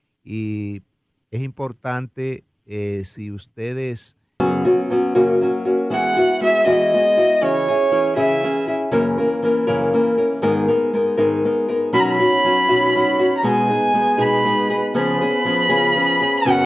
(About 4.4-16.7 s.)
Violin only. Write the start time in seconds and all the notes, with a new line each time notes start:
5.92 F#5
6.43 E5
6.67 D#5
7.43 C#5
8.17 E5
11.94 B5
12.00 A#5
12.10 B5
13.37 A#5
13.46 G#5
14.21 B5
14.96 B5
16.49 F#5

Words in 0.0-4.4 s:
Y es importante eh, si ustedes